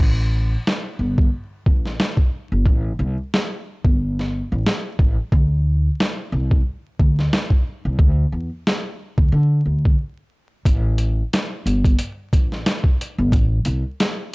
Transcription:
0.00 A1
0.67 snare
0.99 G1
1.18 kick
1.66 A1, kick
1.86 snare
2.00 snare
2.17 kick
2.52 G1
2.66 kick
2.99 C2
3.34 snare
3.85 G1, kick
4.19 snare
4.52 A1
4.66 snare
4.99 A1, kick
5.32 D2, kick
6.00 snare
6.32 C2
6.51 kick
6.99 D2, kick
7.19 snare
7.33 snare
7.50 kick
7.85 C2
7.99 D2, kick
8.32 E2
8.67 snare
9.18 D2, kick
9.32 D3
9.66 D2
9.85 kick
10.65 A1, kick, closed hi-hat
10.98 closed hi-hat
11.33 snare, closed hi-hat
11.66 G1, closed hi-hat
11.84 kick, closed hi-hat
11.99 closed hi-hat
12.33 A1, kick, closed hi-hat
12.52 snare
12.66 snare, closed hi-hat
12.84 kick
13.01 closed hi-hat
13.18 G1
13.32 A1, kick, closed hi-hat
13.65 C2, closed hi-hat
14.00 snare, closed hi-hat

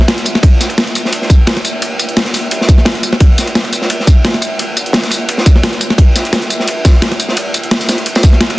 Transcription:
0.01 snare
0.08 snare, closed hi-hat, ride
0.18 closed hi-hat
0.25 closed hi-hat, ride, tambourine
0.35 snare
0.43 kick, closed hi-hat, ride
0.60 snare, closed hi-hat, ride, tambourine
0.69 closed hi-hat, ride
0.78 snare, closed hi-hat, ride
0.87 closed hi-hat, ride
0.95 closed hi-hat, ride, tambourine
1.05 snare
1.13 closed hi-hat, ride
1.22 snare
1.30 kick, closed hi-hat, ride, tambourine
1.47 snare, closed hi-hat, ride
1.57 snare, closed hi-hat
1.65 closed hi-hat, ride, tambourine
1.82 closed hi-hat, ride
1.99 closed hi-hat, ride, tambourine
2.09 closed hi-hat
2.16 snare, closed hi-hat, ride
2.26 snare, closed hi-hat
2.34 open hi-hat, ride, tambourine
2.51 closed hi-hat, ride
2.61 snare
2.69 kick, closed hi-hat, ride, tambourine
2.78 snare
2.85 snare, closed hi-hat, ride
2.95 closed hi-hat, ride
3.03 closed hi-hat, ride, tambourine
3.13 snare
3.20 kick, closed hi-hat, ride
3.38 snare, closed hi-hat, ride, tambourine
3.47 closed hi-hat, ride
3.55 snare, closed hi-hat, ride
3.65 closed hi-hat, ride
3.73 closed hi-hat, ride, tambourine
3.82 snare
3.90 closed hi-hat, ride
4.00 snare
4.07 kick, closed hi-hat, ride, tambourine
4.25 snare, closed hi-hat, ride
4.34 snare, closed hi-hat
4.42 closed hi-hat, ride, tambourine
4.59 closed hi-hat, ride
4.77 closed hi-hat, ride, tambourine
4.86 closed hi-hat
4.93 snare, closed hi-hat, ride
5.04 snare, closed hi-hat
5.10 open hi-hat, ride, tambourine
5.29 closed hi-hat, ride
5.38 snare
5.46 kick, closed hi-hat, ride, tambourine
5.56 snare
5.63 snare, closed hi-hat, ride
5.73 closed hi-hat
5.81 closed hi-hat, ride, tambourine
5.90 snare
5.98 kick, closed hi-hat, ride
6.16 snare, closed hi-hat, ride, tambourine
6.25 closed hi-hat, ride
6.33 snare, closed hi-hat, ride
6.42 closed hi-hat, ride
6.50 closed hi-hat, ride, tambourine
6.60 snare
6.68 closed hi-hat, ride
6.85 kick, snare, closed hi-hat, ride, tambourine
7.02 snare, closed hi-hat, ride
7.12 snare, closed hi-hat
7.20 closed hi-hat, ride, tambourine
7.28 snare
7.37 closed hi-hat, ride
7.54 closed hi-hat, ride, tambourine
7.63 closed hi-hat
7.71 snare, closed hi-hat, ride
7.81 snare, closed hi-hat, tambourine
7.89 snare, open hi-hat, ride, tambourine
7.98 closed hi-hat
8.06 closed hi-hat, ride
8.15 snare, ride, tambourine
8.23 kick, closed hi-hat, ride, tambourine
8.33 snare
8.41 snare, closed hi-hat, ride
8.50 closed hi-hat, ride

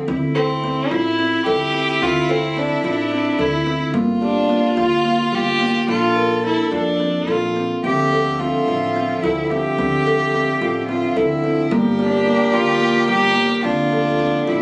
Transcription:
0.08 D2 C4 E4
0.35 C4 A4
0.64 C4
0.90 A1 E4 F4
1.19 C4
1.46 D2 G4 A4
1.74 C4
2.02 D2 C4 F4
2.29 C4 A4
2.57 C4 D4
2.84 A1 D4 F4
3.11 C4
3.39 D2 E4 A4
3.66 C4
3.93 G1 A#3 F4
4.22 D4 G4
4.49 A#3
4.77 D2 F4
5.05 A#3
5.32 G1 G4
5.61 A#3
5.88 A#1 D4 F4 A4
6.16 A#4
6.44 D4 E4
6.72 F2 D4 F4
7.00 C4
7.28 A#1 F4 A4
7.56 C4
7.83 D2 D3 F3 C4 G4 E5
8.13 A4
8.39 C4 F4
8.68 A1 F4
8.96 C4
9.23 D2 E4 A4
9.51 C4 G4
9.79 D2 C4
10.07 A4
10.34 C4
10.61 A1 F4
10.89 C4 F4
11.16 D2 E4 A4
11.44 C4
11.71 G1 G3 A#3 G4 A#4
11.99 D4 G4
12.26 A#3
12.53 D2 F4
12.81 A#3
13.08 G1 G4
13.36 A#3
13.63 D2 D3 C4 D4 F4
13.92 A4
14.20 C4
14.47 A1 E4 F4

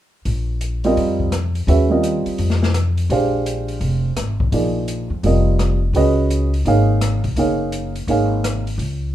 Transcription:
0.25 A#1, open hi-hat
0.61 closed hi-hat
0.84 G3 C4 F4 A#4 D#5, open hi-hat
0.97 F2, open hi-hat
1.20 kick
1.32 cross-stick, closed hi-hat
1.55 open hi-hat
1.67 D#2 G#3 C#4 F#4 B4 E5, open hi-hat
1.90 G3 C4 F4 A#4 D#5
2.04 closed hi-hat
2.26 muted upright bass stroke, open hi-hat
2.38 F2, open hi-hat
2.50 snare
2.63 snare
2.74 cross-stick, closed hi-hat
2.98 open hi-hat
3.10 A#1 G#3 D4 G4 C5 F5, open hi-hat
3.46 closed hi-hat
3.68 open hi-hat
3.81 F1, open hi-hat
4.17 G#1, cross-stick, closed hi-hat
4.40 kick
4.52 A#1 F3 A#3 D#4 G#4 D5, open hi-hat
4.88 closed hi-hat
5.10 F2
5.23 F1 G3 C4 F4 A#4 D#5, open hi-hat
5.59 cross-stick, closed hi-hat
5.93 C#2 G#3 C#4 F#4 B4 D#5, open hi-hat
6.30 closed hi-hat
6.54 open hi-hat
6.65 G#1 A#3 D#4 G#4 C#5 F5, open hi-hat
7.01 cross-stick, closed hi-hat
7.24 B1, kick, open hi-hat
7.36 F#1 A#3 D#4 G#4 C#5 F5, open hi-hat
7.72 closed hi-hat
7.96 open hi-hat
8.07 G#1 A#3 D#4 G#4 C#5 F5, open hi-hat
8.44 cross-stick, closed hi-hat
8.67 open hi-hat
8.78 C#2, open hi-hat

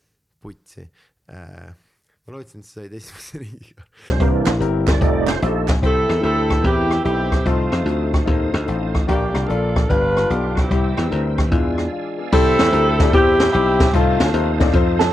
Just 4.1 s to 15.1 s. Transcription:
4.10 C5
4.19 C2 C3 E3 G3 A#3 C4 D4 E4 G4 A#4, kick, closed hi-hat
4.46 A#1, snare, clap, closed hi-hat
4.60 G1 C4 E4 G4 A#4, closed hi-hat
4.88 kick, snare, clap, closed hi-hat
4.92 D5
5.00 F1 G3 A3 D#4 F4 G4 A4, kick, closed hi-hat
5.27 C5, snare, clap, closed hi-hat
5.42 A#1 D#4 F4 G4 A4 C5, closed hi-hat
5.68 kick, snare, clap, closed hi-hat
5.82 C2 C3 E3 G3 C4 E4 G4 A4 C5 E5 G5 E6, kick, closed hi-hat
6.07 E2 C4 E4 G4 A#4, cross-stick, closed hi-hat
6.21 D2 C4 E4 G4 A4 C5, closed hi-hat
6.50 kick, cross-stick, closed hi-hat
6.62 E2 C4 E4 G4 A#4, kick, closed hi-hat
6.91 cross-stick, closed hi-hat
7.04 B1 C4 E4 G4 A4, closed hi-hat
7.32 kick, cross-stick, closed hi-hat
7.45 C2 C3 F3 A3 C4 D#4 F4 A4 F5 A5 D#6, kick, closed hi-hat
7.71 F2 C4 D#4 F4 C5, cross-stick, closed hi-hat
7.85 D2 C4 D#4 F4 A4, closed hi-hat
8.13 kick, cross-stick, closed hi-hat
8.25 D#2 C4 D#4 F4 A4, kick, closed hi-hat
8.54 D2, cross-stick, closed hi-hat
8.66 A1 C4 D#4 F4 A4, closed hi-hat
8.95 kick, cross-stick, closed hi-hat
9.07 A#1 A#2 D3 A#3 D4 F4 G4 A#4 D5 F5 D6, kick, closed hi-hat
9.33 C2 A#3 D4 F4 A#4, cross-stick, closed hi-hat
9.48 A#1 A#3 D4 F4 A4, closed hi-hat
9.76 kick, cross-stick, closed hi-hat
9.88 G1 G2 G3 B3 D4 F4 G4 B4 F5 G5, kick, closed hi-hat
10.17 cross-stick, closed hi-hat
10.29 B1 B3 D4 F4 G4 A4, closed hi-hat
10.55 C4 E4 G4, kick, cross-stick, closed hi-hat
10.69 C2 C3 E3 G3 C4 E4 G4 C5 E5 E6, kick, closed hi-hat
10.97 E2 G3 C4 E4 G4, cross-stick, closed hi-hat
11.11 D2 G3 C4 E4 A#4, closed hi-hat
11.38 kick, cross-stick, closed hi-hat
11.51 E2 E3 G#3 D4 E4 F4 D5 F5 G#5, kick, closed hi-hat
11.78 cross-stick, closed hi-hat
11.92 G#4 F5
12.18 B3 G#4
12.32 C2 C3 G3 C4 E4 G4 A4 C5 E5 G5 E6, kick, crash
12.59 E2, snare, closed hi-hat
12.72 D2 G3 C4 E4 G4 A#4, closed hi-hat
12.99 G3 C4 E4 G4 D5, kick, snare, closed hi-hat
13.13 E2 G3 C4 E4 G4 C5, kick, closed hi-hat
13.40 snare, closed hi-hat
13.53 B1 G3 C4 E4 G4 C5, closed hi-hat
13.80 kick, snare, closed hi-hat
13.92 C2 C3 A3 C4 D#4 F4 A4 C5 F5 A5 D#6, kick, closed hi-hat
14.20 D2, snare, closed hi-hat
14.34 D#2 C4 D#4 F4 A4 C5, closed hi-hat
14.60 C4 D#4 F4 A4 D5, kick, snare, closed hi-hat
14.73 F2 C4 D#4 F4 A4 C5, kick, closed hi-hat
14.99 A4, snare, closed hi-hat

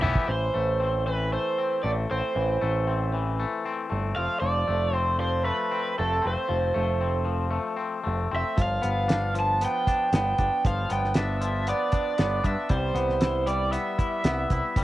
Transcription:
Already playing: B1 E3 G3 A3 E4
0.02 E3 B3 E4 G4 E5, mid tom
0.15 kick
0.28 A1 E3 C5
0.54 A1 A3
0.80 C4
1.07 E3 B4
1.32 A3 C5
1.58 C4
1.83 A1 A3 D5
2.11 A1 C4 C5
2.36 A1 E3
2.61 A1 A3
2.87 C4
3.14 E3
3.40 A3
3.66 C4
3.90 G1 A3
4.16 F1 F3 F5
4.40 F1 F3 D5
4.68 F1 A3
4.93 C4 C5
5.19 F3 C5
5.44 A3 B4
5.71 C4
5.98 F1 A3 A4
6.22 F1 C4
6.27 C5
6.48 F1 F3
6.74 F1 A3
7.01 C4
7.25 F3
7.51 A3
7.77 C4
8.04 F1 A3
8.31 F1 C4
8.36 E5
8.57 G1 F3, kick, closed hi-hat
8.62 F5
8.82 G1 B3, closed hi-hat
9.08 D4, snare, closed hi-hat
9.35 F3, closed hi-hat
9.40 A5
9.61 B3 G5, closed hi-hat
9.87 D4, kick, closed hi-hat
10.12 G1 B3 G5, snare, closed hi-hat
10.38 G1 D4, kick, closed hi-hat
10.65 G1 F3 F5, kick, closed hi-hat
10.90 G1 B3 G5, closed hi-hat
11.04 snare
11.14 D4 E5, snare, closed hi-hat
11.41 F3, closed hi-hat
11.67 B3 D5, closed hi-hat
11.92 D4, kick, closed hi-hat
12.18 G1 B3, snare, closed hi-hat
12.44 G2 D4 E5, kick, closed hi-hat
12.69 C2 G3 C5, kick, closed hi-hat
12.94 C2 B3, closed hi-hat
13.09 snare
13.21 E4, snare, closed hi-hat
13.47 G3 D5, closed hi-hat
13.72 B3 E5, closed hi-hat
13.99 E4, kick, closed hi-hat
14.24 C2 B3, snare, closed hi-hat
14.50 C2 E4, kick, closed hi-hat
14.76 C2 G3, kick, closed hi-hat

